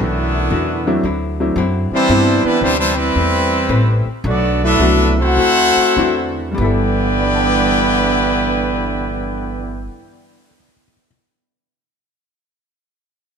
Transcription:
0.00 0.49 B1 medium
0.00 1.00 F#2 medium
0.00 1.00 A2 medium
0.00 0.35 B2 soft
0.00 1.00 E3 medium
0.00 0.36 A3 soft
0.00 1.01 A3 medium
0.00 1.01 B3 medium
0.00 0.36 D4 medium
0.00 1.01 D4 medium
0.00 1.01 E4 medium
0.00 0.36 F#4 medium
0.50 1.02 E2 loud
0.50 0.88 B2 medium
0.50 0.88 A3 medium
0.50 0.89 D4 medium
0.50 0.89 F#4 medium
0.87 1.02 F#3 medium
0.87 1.02 A3 medium
0.87 1.02 C4 medium
0.87 1.02 D4 medium
0.87 1.02 E4 medium
1.03 1.55 D2 medium
1.03 1.41 D3 medium
1.03 1.41 F#3 medium
1.03 1.41 C4 medium
1.03 1.42 E4 medium
1.40 1.55 F#3 medium
1.40 1.55 A3 medium
1.40 1.55 C4 medium
1.40 1.55 D4 medium
1.40 1.56 E4 medium
1.56 1.89 F#2 loud
1.56 1.94 D3 medium
1.56 1.94 F#3 medium
1.56 1.94 C4 medium
1.56 1.94 E4 medium
1.91 2.41 E3 loud
1.91 2.41 G3 medium
1.91 2.42 G3 medium
1.91 2.41 C4 loud
1.91 2.43 D4 medium
1.91 2.42 E4 loud
1.91 2.42 C5 loud
1.91 muted upright bass stroke soft
2.09 2.42 G2 medium
2.09 2.46 C3 medium
2.09 2.47 E3 soft
2.09 2.90 G3 medium
2.09 2.91 B3 medium
2.09 2.47 B3 medium
2.09 2.91 C4 medium
2.09 2.91 D4 medium
2.09 2.47 D4 medium
2.09 2.91 E4 medium
2.42 2.60 E3 medium
2.42 2.59 G3 medium
2.42 2.61 G3 medium
2.42 2.61 B3 medium
2.42 2.60 D4 medium
2.42 2.60 E4 medium
2.42 2.62 B4 loud
2.42 muted upright bass stroke soft
2.61 3.13 D2 loud
2.61 2.99 C3 medium
2.61 2.77 E3 medium
2.61 3.00 E3 medium
2.61 2.77 G3 loud
2.61 2.78 G3 loud
2.61 3.00 B3 medium
2.61 2.77 C4 loud
2.61 2.78 D4 loud
2.61 3.00 D4 medium
2.61 2.79 E4 loud
2.61 2.78 C5 loud
2.78 2.94 E3 medium
2.78 2.94 G3 medium
2.78 2.94 C4 medium
2.78 2.96 D4 medium
2.78 2.95 E4 medium
2.78 2.96 C5 loud
2.95 4.05 E3 medium
2.95 4.05 G3 medium
2.95 4.05 C4 medium
2.95 4.05 E4 medium
2.95 4.05 B4 loud
3.15 3.68 E2 medium
3.15 3.54 A3 soft
3.15 3.54 C4 medium
3.15 3.55 G4 medium
3.15 3.55 B4 medium
3.69 4.03 A1 loud
3.69 4.08 A3 medium
3.69 4.08 C4 medium
3.69 4.08 G4 medium
3.69 4.08 B4 medium
4.06 muted upright bass stroke soft
4.24 4.78 B1 loud
4.24 4.64 B2 medium
4.24 4.60 F#3 medium
4.24 4.64 A3 medium
4.24 4.60 A3 medium
4.24 4.64 D4 medium
4.24 4.60 D4 medium
4.24 4.65 F#4 medium
4.28 4.61 B3 medium
4.28 4.61 F#4 medium
4.28 4.61 A4 medium
4.28 4.61 D5 medium
4.64 5.16 F#3 medium
4.64 5.16 A3 loud
4.64 5.17 D4 medium
4.64 5.16 E4 medium
4.64 5.17 A4 medium
4.64 5.16 B4 medium
4.64 5.16 E5 loud
4.79 5.35 C2 loud
4.79 5.20 B2 medium
4.79 5.15 F#3 medium
4.79 5.20 A3 medium
4.79 5.15 A3 medium
4.79 5.15 B3 medium
4.79 5.21 D4 medium
4.79 5.15 D4 medium
4.79 5.21 F#4 medium
4.79 5.15 F#4 medium
5.18 6.37 A3 medium
5.18 6.37 C4 medium
5.18 6.39 E4 loud
5.18 6.37 F#4 medium
5.18 6.39 A4 loud
5.18 6.39 C5 medium
5.18 6.39 F#5 loud
5.36 5.74 D2 medium
5.36 5.79 D3 soft
5.36 5.79 C4 medium
5.36 5.79 E4 medium
5.36 5.80 F#4 medium
5.77 muted upright bass stroke soft
5.97 6.56 E2 loud
5.97 6.39 D3 medium
5.97 6.58 E3 medium
5.97 6.58 A3 medium
5.97 6.58 C4 medium
5.97 6.40 C4 medium
5.97 6.58 D4 medium
5.97 6.40 E4 medium
5.97 6.58 F#4 medium
5.97 6.40 F#4 medium
6.51 9.84 G2 medium
6.51 10.04 G3 medium
6.51 9.88 G3 medium
6.57 9.87 G1 loud
6.57 9.86 G2 loud
6.57 9.87 D3 medium
6.57 9.86 E3 medium
6.57 9.91 B3 medium
6.57 9.87 B3 loud
6.57 10.09 B3 medium
6.57 9.88 E4 medium
6.57 9.94 E4 medium
6.57 9.88 B4 medium
6.57 9.88 D5 medium
6.57 9.88 G5 loud
6.62 10.12 E4 medium
6.62 9.97 A4 medium
6.62 10.15 A4 medium
7.19 10.48 D5 soft
7.27 10.56 F#5 soft
7.35 10.64 A5 soft
7.44 10.73 D6 soft
7.54 10.83 F#6 soft
7.65 10.94 A6 soft
7.77 11.06 D7 soft

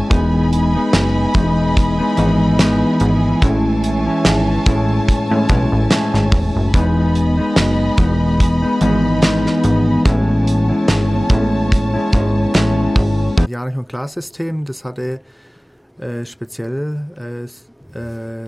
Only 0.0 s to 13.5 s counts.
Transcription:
0.00 0.10 G#3 medium
0.00 0.11 C#4 medium
0.00 0.11 E4 medium
0.00 13.34 G#5 medium
0.10 0.77 E1 loud
0.10 0.75 E3 medium
0.10 6.71 E3 medium
0.10 0.75 G#3 medium
0.10 0.75 B3 loud
0.10 0.74 D#4 medium
0.10 3.40 D#5 medium
0.10 3.39 B5 medium
0.10 kick loud
0.10 closed hi-hat medium
0.53 closed hi-hat medium
0.75 1.34 G#3 soft
0.75 1.35 B3 medium
0.75 1.35 D#4 medium
0.93 1.27 F#1 loud
0.93 snare loud
0.93 clap medium
0.93 closed hi-hat medium
1.34 2.01 E1 medium
1.34 1.99 E3 medium
1.34 1.99 G#3 medium
1.34 1.99 B3 medium
1.34 1.98 D#4 medium
1.34 kick medium
1.34 closed hi-hat medium
1.77 kick medium
1.77 closed hi-hat medium
1.99 2.17 G#3 soft
1.99 2.18 B3 medium
1.99 2.18 D#4 medium
2.17 2.84 G#1 medium
2.17 2.58 E3 medium
2.17 2.58 G#3 medium
2.17 2.59 B3 medium
2.17 2.60 D#4 medium
2.17 closed hi-hat medium
2.59 6.09 E3 medium
2.59 3.42 G#3 medium
2.59 3.42 B3 medium
2.59 3.43 D#4 medium
2.59 snare loud
2.59 clap medium
2.59 closed hi-hat loud
3.00 3.34 G#1 loud
3.00 closed hi-hat medium
3.42 4.09 A1 loud
3.42 4.06 A2 medium
3.42 4.07 G#3 medium
3.42 4.06 C#4 medium
3.42 4.04 E4 loud
3.42 6.71 C#5 medium
3.42 6.71 A5 medium
3.42 kick loud
3.42 closed hi-hat medium
3.84 closed hi-hat medium
4.06 4.66 G#3 soft
4.06 4.66 C#4 medium
4.06 4.66 E4 medium
4.25 4.58 G#1 loud
4.25 snare loud
4.25 clap medium
4.25 closed hi-hat medium
4.66 5.00 A1 medium
4.66 5.30 A2 medium
4.66 5.31 G#3 medium
4.66 5.31 C#4 medium
4.66 5.29 E4 medium
4.66 kick loud
4.66 closed hi-hat medium
5.08 kick medium
5.08 closed hi-hat medium
5.30 5.46 A2 medium
5.30 5.49 G#3 soft
5.30 5.50 C#4 medium
5.30 5.49 E4 medium
5.49 5.68 B1 loud
5.49 5.90 A2 medium
5.49 5.91 G#3 medium
5.49 5.91 C#4 medium
5.49 5.92 E4 medium
5.49 kick loud
5.49 closed hi-hat medium
5.72 5.87 A1 medium
5.90 6.74 A2 medium
5.90 6.74 G#3 medium
5.90 6.74 C#4 medium
5.90 6.75 E4 medium
5.90 snare loud
5.90 clap medium
5.90 closed hi-hat medium
6.14 6.29 G#1 medium
6.14 snare soft
6.32 6.51 E1 medium
6.32 kick loud
6.32 open hi-hat soft
6.56 6.71 F#1 medium
6.74 7.40 E1 loud
6.74 7.38 E3 medium
6.74 7.38 G#3 medium
6.74 13.46 B3 medium
6.74 7.38 B3 medium
6.74 7.36 D#4 medium
6.74 10.03 D#5 medium
6.74 10.03 B5 medium
6.74 kick loud
6.74 closed hi-hat medium
7.15 closed hi-hat medium
7.37 7.97 G#3 soft
7.37 7.99 B3 soft
7.37 7.98 D#4 medium
7.56 7.90 F#1 medium
7.56 snare loud
7.56 clap medium
7.56 closed hi-hat loud
7.97 8.65 E1 medium
7.97 8.62 E3 medium
7.97 8.63 G#3 medium
7.97 8.62 B3 medium
7.97 8.61 D#4 medium
7.97 kick medium
7.97 closed hi-hat medium
8.40 kick medium
8.40 closed hi-hat medium
8.62 8.80 G#3 soft
8.62 8.81 B3 medium
8.62 8.81 D#4 medium
8.81 9.48 G#1 medium
8.81 9.21 E3 medium
8.81 9.22 G#3 medium
8.81 9.23 B3 medium
8.81 9.23 D#4 medium
8.81 closed hi-hat medium
9.22 12.72 E3 medium
9.22 10.05 G#3 medium
9.22 10.06 B3 medium
9.22 10.06 D#4 medium
9.22 snare loud
9.22 clap medium
9.22 closed hi-hat medium
9.46 snare soft
9.64 9.97 G#1 loud
9.64 closed hi-hat medium
10.05 10.72 A1 loud
10.05 10.70 A2 medium
10.05 10.70 G#3 medium
10.05 10.69 C#4 medium
10.05 10.68 E4 medium
10.05 13.35 C#5 medium
10.05 13.35 A5 medium
10.05 kick loud
10.05 closed hi-hat medium
10.47 closed hi-hat medium
10.69 11.29 G#3 soft
10.69 11.30 C#4 medium
10.69 11.30 E4 medium
10.88 11.22 G#1 loud
10.88 snare loud
10.88 clap medium
10.88 closed hi-hat medium
11.29 11.97 A1 loud
11.29 11.94 A2 medium
11.29 11.94 G#3 medium
11.29 11.94 C#4 medium
11.29 11.92 E4 medium
11.29 kick loud
11.29 closed hi-hat medium
11.72 kick medium
11.72 closed hi-hat medium
11.94 12.12 G#3 soft
11.94 12.13 C#4 soft
11.94 12.13 E4 medium
12.13 12.46 G#1 medium
12.13 12.54 G#3 medium
12.13 12.55 C#4 medium
12.13 12.55 E4 medium
12.13 kick medium
12.13 closed hi-hat medium
12.55 12.88 A1 loud
12.55 13.37 G#3 medium
12.55 13.38 C#4 medium
12.55 13.38 E4 medium
12.55 snare loud
12.55 clap medium
12.55 closed hi-hat medium
12.96 13.29 G#1 medium
12.96 kick loud
12.96 open hi-hat medium
13.37 13.46 E1 loud
13.37 13.46 E3 medium
13.37 13.46 G#3 medium
13.37 13.46 B3 loud
13.37 13.46 D#4 loud
13.37 13.46 D#5 medium
13.37 13.46 G#5 medium
13.37 13.46 B5 medium
13.37 kick loud
13.37 closed hi-hat medium

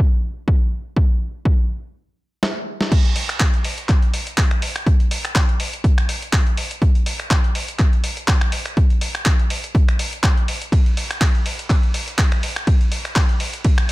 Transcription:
0.48 kick loud
0.97 kick loud
1.45 kick loud
2.43 snare loud
2.81 snare medium
2.92 kick loud
2.92 closed hi-hat medium
2.92 crash loud
3.05 closed hi-hat soft
3.16 open hi-hat loud
3.29 finger snap medium
3.29 closed hi-hat medium
3.40 kick loud
3.40 clap loud
3.40 closed hi-hat medium
3.54 closed hi-hat soft
3.64 open hi-hat loud
3.78 closed hi-hat medium
3.89 kick loud
3.89 clap medium
3.89 closed hi-hat medium
4.02 closed hi-hat soft
4.14 open hi-hat loud
4.27 closed hi-hat medium
4.38 kick loud
4.38 clap loud
4.38 closed hi-hat medium
4.51 finger snap medium
4.51 closed hi-hat soft
4.62 open hi-hat loud
4.76 finger snap medium
4.76 closed hi-hat medium
4.87 kick loud
4.87 closed hi-hat medium
5.00 closed hi-hat soft
5.11 open hi-hat loud
5.25 finger snap medium
5.25 closed hi-hat medium
5.35 kick loud
5.35 clap loud
5.35 closed hi-hat medium
5.49 closed hi-hat soft
5.60 open hi-hat loud
5.74 closed hi-hat medium
5.84 kick loud
5.84 closed hi-hat medium
5.98 finger snap medium
5.98 closed hi-hat soft
6.09 open hi-hat loud
6.22 closed hi-hat medium
6.33 kick loud
6.33 clap loud
6.33 closed hi-hat medium
6.47 closed hi-hat soft
6.57 open hi-hat loud
6.71 closed hi-hat medium
6.82 kick loud
6.82 closed hi-hat soft
6.95 closed hi-hat soft
7.06 open hi-hat loud
7.20 finger snap medium
7.20 closed hi-hat medium
7.31 kick loud
7.31 clap loud
7.31 closed hi-hat medium
7.44 closed hi-hat soft
7.55 open hi-hat loud
7.69 closed hi-hat medium
7.79 kick loud
7.79 clap medium
7.79 closed hi-hat medium
7.93 closed hi-hat soft
8.04 open hi-hat loud
8.17 closed hi-hat medium
8.28 kick loud
8.28 clap loud
8.28 closed hi-hat medium
8.41 finger snap medium
8.41 closed hi-hat soft
8.52 open hi-hat loud
8.66 finger snap medium
8.66 closed hi-hat medium
8.77 kick loud
8.77 closed hi-hat soft
8.90 closed hi-hat soft
9.01 open hi-hat loud
9.15 finger snap medium
9.15 closed hi-hat medium
9.25 kick loud
9.25 clap loud
9.25 closed hi-hat soft
9.39 closed hi-hat soft
9.50 open hi-hat loud
9.64 closed hi-hat medium
9.75 kick loud
9.75 closed hi-hat medium
9.89 finger snap medium
9.89 closed hi-hat soft
9.99 open hi-hat loud
10.13 closed hi-hat soft
10.23 kick loud
10.23 clap loud
10.23 closed hi-hat medium
10.37 closed hi-hat soft
10.48 open hi-hat loud
10.62 closed hi-hat medium
10.72 kick loud
10.72 closed hi-hat soft
10.72 ride medium
10.86 closed hi-hat soft
10.97 open hi-hat loud
11.11 finger snap medium
11.11 closed hi-hat medium
11.21 kick loud
11.21 clap loud
11.21 closed hi-hat medium
11.21 ride medium
11.35 closed hi-hat soft
11.46 open hi-hat loud
11.59 closed hi-hat medium
11.70 kick loud
11.70 clap medium
11.70 closed hi-hat medium
11.70 ride medium
11.83 closed hi-hat soft
11.94 open hi-hat loud
12.08 closed hi-hat medium
12.18 kick loud
12.18 clap loud
12.18 closed hi-hat medium
12.18 ride medium
12.32 finger snap medium
12.32 closed hi-hat soft
12.43 open hi-hat loud
12.56 finger snap medium
12.56 closed hi-hat medium
12.67 kick loud
12.67 closed hi-hat medium
12.67 ride medium
12.81 closed hi-hat soft
12.92 open hi-hat loud
13.05 finger snap medium
13.05 closed hi-hat medium
13.16 kick loud
13.16 clap loud
13.16 closed hi-hat medium
13.16 ride medium
13.29 closed hi-hat soft
13.40 open hi-hat loud
13.53 closed hi-hat medium
13.65 kick loud
13.65 closed hi-hat medium
13.65 ride medium
13.78 finger snap medium
13.78 closed hi-hat soft

